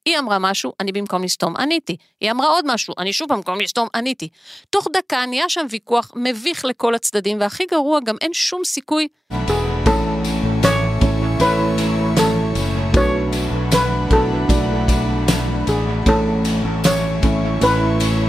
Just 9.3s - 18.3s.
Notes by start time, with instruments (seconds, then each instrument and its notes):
Already playing: fingered electric bass B1, steel-string acoustic guitar B2 A3 D4 F#4, felt piano A3 D4 F#4 B4, analog synth pad A3 D4 F#5 B5
9.48 fingered electric bass E1, steel-string acoustic guitar D4, steel pan G#4, ride, tambourine
9.85 fingered electric bass A1, steel-string acoustic guitar A2 A4, felt piano A2 A3 C#4 E4 C#5, steel pan A4, analog synth pad C#5 E5 C#6, kick, ride, tambourine
10.24 steel-string acoustic guitar C#4, ride, tambourine
10.43 fingered electric bass A1
10.63 steel-string acoustic guitar A3, steel pan C#5, snare, ride, tambourine
11.00 fingered electric bass A1, felt piano A3 C#4 E4 C#5, steel-string acoustic guitar C#4, kick, ride, tambourine
11.39 fingered electric bass A1, felt piano A3 C#4 E4 C#5, steel-string acoustic guitar A3, steel pan B4, ride, tambourine
11.78 steel-string acoustic guitar C#4, ride, tambourine
12.16 steel-string acoustic guitar A3, steel pan A4, snare, ride, tambourine
12.55 fingered electric bass F#1, steel-string acoustic guitar C#4, ride, tambourine
12.93 fingered electric bass B1, steel-string acoustic guitar B2 F#4, felt piano B2 A3 D4 F#4 B4, analog synth pad D4 F#5 B5, steel pan C#5, kick, ride, tambourine
13.32 steel-string acoustic guitar D4, ride, tambourine
13.51 fingered electric bass B1
13.71 steel-string acoustic guitar A3, steel pan B4, snare, ride, tambourine
14.10 fingered electric bass B1, felt piano A3 D4 F#4 A4, steel-string acoustic guitar D4, steel pan A4, kick, ride
14.48 fingered electric bass B1, felt piano A3 D4 F#4 D5, steel-string acoustic guitar A3, kick, ride, tambourine
14.88 steel-string acoustic guitar D4, kick, ride, tambourine
15.28 steel-string acoustic guitar A3, snare, ride, tambourine
15.67 fingered electric bass A1, steel-string acoustic guitar D4, steel pan G#4, ride, tambourine
16.05 fingered electric bass A1, steel-string acoustic guitar A2 A4, felt piano A2 A3 C#4 E4 C#5, steel pan A4, analog synth pad C#5 E5 C#6, kick, ride
16.45 steel-string acoustic guitar C#4, ride, tambourine
16.65 fingered electric bass A1
16.84 steel-string acoustic guitar A3, steel pan C#5, snare, ride, tambourine
17.22 fingered electric bass A1, felt piano A3 C#4 E4 E5, steel-string acoustic guitar C#4, kick, ride, tambourine
17.60 fingered electric bass A1, felt piano A3 C#4 E4 C#5, steel-string acoustic guitar A3, steel pan B4, ride, tambourine
18.00 steel-string acoustic guitar C#4, ride, tambourine